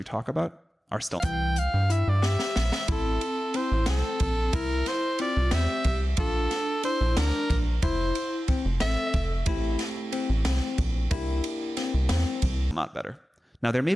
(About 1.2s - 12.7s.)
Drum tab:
RD |----------|x-x-x-x-x-|x-x-x-x-x-|x-x-x-x-x-|
HH |x-x-x-----|----------|----------|----------|
SD |------oooo|------o---|--o---o---|--o---o---|
BD |o---------|o-------o-|o-------o-|o-------o-|

RD |x-x-x-x-x-|x-x-x-x-x-|x-x-x-x-x-|
HH |----------|----------|----------|
SD |------o---|--o---o---|----o-o---|
BD |o---o---o-|o-------o-|o-------o-|